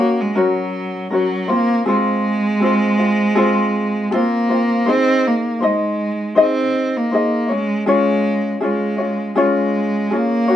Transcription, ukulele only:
0.00 0.35 C#4 soft
0.00 0.35 F#4 soft
0.00 0.36 C#5 soft
0.35 1.11 C#4 medium
0.35 1.11 F#4 medium
0.35 1.09 A#4 medium
0.35 1.12 C#5 medium
1.11 1.49 C#4 medium
1.11 1.49 F#4 medium
1.11 1.49 A#4 medium
1.11 1.48 C#5 medium
1.48 1.85 C4 soft
1.48 1.86 F4 medium
1.48 1.86 C5 medium
1.86 2.61 C4 medium
1.86 2.61 F4 medium
1.86 2.60 G#4 medium
1.86 2.64 C5 medium
2.60 2.99 C4 medium
2.60 2.98 F4 medium
2.60 2.63 G#4 medium
2.60 2.96 C5 medium
2.98 3.35 C4 soft
2.98 3.36 F4 soft
2.98 3.35 C5 medium
3.35 4.12 C4 medium
3.35 4.12 F4 medium
3.35 4.11 G#4 loud
3.35 4.14 C5 medium
4.11 4.50 C4 medium
4.11 4.50 F4 medium
4.11 4.14 G#4 medium
4.11 4.48 C5 medium
4.49 4.87 C4 soft
4.49 4.88 F4 medium
4.49 4.85 C5 medium
4.86 5.61 D#4 medium
4.86 5.62 G#4 medium
4.86 5.59 C5 medium
4.86 5.60 D#5 medium
5.60 6.35 D#4 medium
5.60 6.34 C5 medium
5.60 6.35 D#5 medium
6.35 7.11 D#4 medium
6.35 7.13 G#4 medium
6.35 7.10 C5 medium
6.35 7.11 D#5 medium
7.11 7.50 D#4 medium
7.11 7.50 G#4 medium
7.11 7.49 C5 medium
7.11 7.48 D#5 medium
7.49 7.86 C#4 soft
7.49 7.86 C#5 medium
7.86 8.61 C#4 medium
7.86 8.62 F4 medium
7.86 8.59 G#4 medium
7.86 8.64 C#5 medium
8.61 8.99 C#4 medium
8.61 8.99 F4 medium
8.61 8.99 G#4 medium
8.61 8.97 C#5 medium
8.98 9.35 C#4 soft
8.98 9.36 F4 soft
8.98 9.36 C#5 soft
9.36 10.11 C#4 medium
9.36 10.12 F4 medium
9.36 10.10 G#4 medium
9.36 10.14 C#5 medium
10.11 10.49 C#4 medium
10.11 10.49 F4 medium
10.11 10.49 G#4 medium
10.11 10.47 C#5 medium
10.48 10.56 C#4 soft
10.48 10.56 F#4 medium
10.48 10.56 C#5 medium

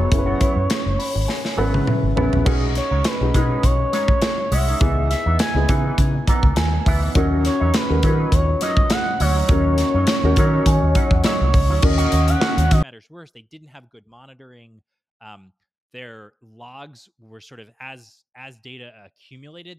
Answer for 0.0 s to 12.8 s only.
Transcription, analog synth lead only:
0.00 2.14 C#5 medium
2.77 3.08 C#5 medium
3.07 3.66 B4 medium
3.64 3.93 C#5 medium
3.94 4.55 C#5 medium
4.53 5.09 E5 loud
5.10 5.37 E5 loud
5.40 5.94 G#5 loud
7.46 7.77 C#5 medium
7.75 8.35 B4 medium
8.33 8.61 C#5 loud
8.62 8.93 D#5 medium
8.92 9.22 F#5 loud
9.21 11.25 C#5 loud
11.26 11.86 C#5 medium
11.84 12.31 D#5 loud
12.29 12.73 F#5 loud
12.72 12.83 D#5 medium

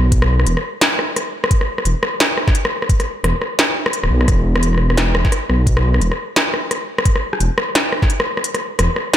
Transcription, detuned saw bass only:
0.00 0.46 B1 loud
0.47 0.56 E1 medium
1.85 1.94 E1 medium
3.23 3.33 E1 medium
4.03 4.10 D1 medium
4.10 4.27 B1 loud
4.28 5.14 E1 loud
5.14 5.24 E1 medium
5.49 6.00 B1 loud
6.01 6.10 E1 medium
7.40 7.49 E1 medium
8.79 8.88 E1 medium

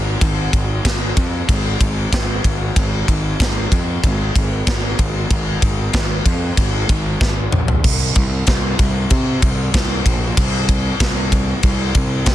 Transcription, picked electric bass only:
0.00 0.15 G#1 loud
0.22 0.46 G#1 loud
0.53 0.78 G#1 loud
0.85 1.10 G#1 medium
1.17 1.42 F2 loud
1.49 1.74 G#1 loud
1.80 2.05 G#1 loud
2.13 2.38 G#1 medium
2.44 2.69 G#1 medium
2.77 3.01 G#1 loud
3.08 3.33 G#1 loud
3.40 3.65 G#1 loud
3.72 3.97 F2 loud
4.04 4.28 G#1 loud
4.36 4.60 G#1 medium
4.67 4.92 G#1 loud
4.99 5.24 G#1 medium
5.30 5.55 G#1 loud
5.62 5.87 G#1 medium
5.94 6.19 G#1 loud
6.26 6.51 F2 medium
6.58 6.82 G#1 medium
6.89 7.14 G#1 medium
7.21 7.46 G#1 medium
7.53 7.77 A#1 medium
7.85 8.10 C2 loud
8.16 8.42 C2 loud
8.48 8.74 C2 loud
8.79 9.05 C2 loud
9.11 9.37 C3 loud
9.42 9.69 C2 medium
9.74 10.00 C2 loud
10.06 10.32 A#1 medium
10.37 10.90 C2 loud
11.00 11.53 C2 medium
11.63 11.90 C2 loud
11.95 12.21 C2 medium
12.27 12.35 C2 loud

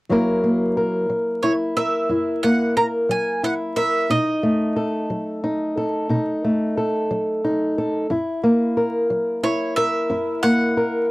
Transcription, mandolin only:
1.43 1.52 C#5 medium
1.77 2.45 E5 medium
2.43 2.74 F#5 medium
2.77 2.86 A#5 medium
3.11 3.41 G#5 medium
3.44 3.53 F#5 medium
3.76 4.11 E5 medium
4.11 5.06 D#5 medium
9.44 9.74 C#5 medium
9.76 10.39 E5 medium
10.43 11.05 F#5 loud

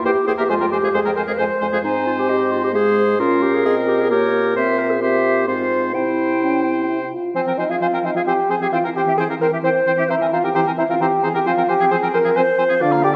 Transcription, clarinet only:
0.05 0.27 G4 medium
0.28 0.33 G#4 medium
0.39 0.51 G4 medium
0.50 0.71 F4 medium
0.71 0.96 G4 medium
0.94 1.16 G#4 medium
1.16 1.40 A#4 medium
1.38 1.83 C5 medium
1.84 2.06 D#4 medium
2.07 2.12 F4 medium
2.18 2.28 G4 medium
2.29 2.53 G4 medium
2.52 2.63 F4 medium
2.64 2.69 G4 medium
2.75 3.21 G#4 medium
3.20 3.44 F4 medium
3.42 3.55 G4 medium
3.54 3.65 G#4 medium
3.65 3.76 G#4 medium
3.88 4.01 G4 medium
4.00 4.10 G#4 medium
4.11 4.55 G4 medium
4.56 4.80 C5 medium
4.79 4.92 A#4 medium
4.91 5.03 G#4 medium
5.01 5.49 G4 medium
5.47 5.93 F4 medium
5.94 6.86 E4 soft
7.36 7.41 C4 soft
7.47 7.52 C4 soft
7.58 7.64 C4 soft
7.70 7.75 C4 soft
7.81 7.86 C4 soft
7.92 7.97 C4 soft
8.04 8.09 C4 soft
8.15 8.20 C4 soft
8.27 8.32 C4 medium
8.49 8.54 C4 soft
8.60 8.66 C4 soft
8.72 8.77 C4 medium
8.84 8.89 C4 soft
8.95 9.01 C4 soft
9.06 9.12 C4 soft
9.18 9.23 C4 soft
9.30 9.35 C4 soft
9.42 9.47 C4 soft
9.53 9.58 C4 soft
9.64 9.69 C4 medium
9.87 9.92 C4 soft
9.99 10.04 C4 soft
10.10 10.15 C4 soft
10.21 10.26 C4 soft
10.33 10.38 C4 soft
10.43 10.49 C4 soft
10.55 10.61 C4 medium
10.67 10.72 C4 soft
10.78 10.83 C4 soft
10.90 10.95 C4 medium
11.02 11.07 C4 medium
11.24 11.29 C4 soft
11.35 11.40 C4 medium
11.47 11.52 C4 medium
11.58 11.63 C4 soft
11.70 11.74 C4 soft
11.82 11.86 C4 medium
11.91 11.96 C4 medium
12.03 12.08 C4 medium
12.14 12.19 C4 soft
12.26 12.31 C4 medium
12.37 12.42 C4 medium
12.59 12.64 C4 medium
12.70 12.75 C4 medium
12.81 12.94 D4 medium
12.93 13.05 A#3 soft
13.04 13.15 D4 soft

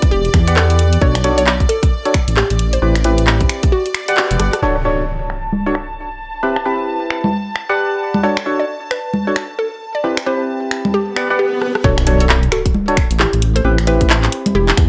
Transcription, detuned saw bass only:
0.11 0.29 E1 medium
0.34 0.98 E2 loud
1.02 1.65 B1 loud
2.28 2.43 A1 loud
2.51 2.78 A1 medium
2.82 3.46 A1 loud
4.31 4.37 E1 medium
4.40 4.50 G1 medium
11.84 12.48 B1 loud
13.11 13.26 A1 loud
13.33 13.61 A1 medium
13.65 14.28 A1 loud
14.55 14.73 E1 medium
14.77 14.88 E2 loud

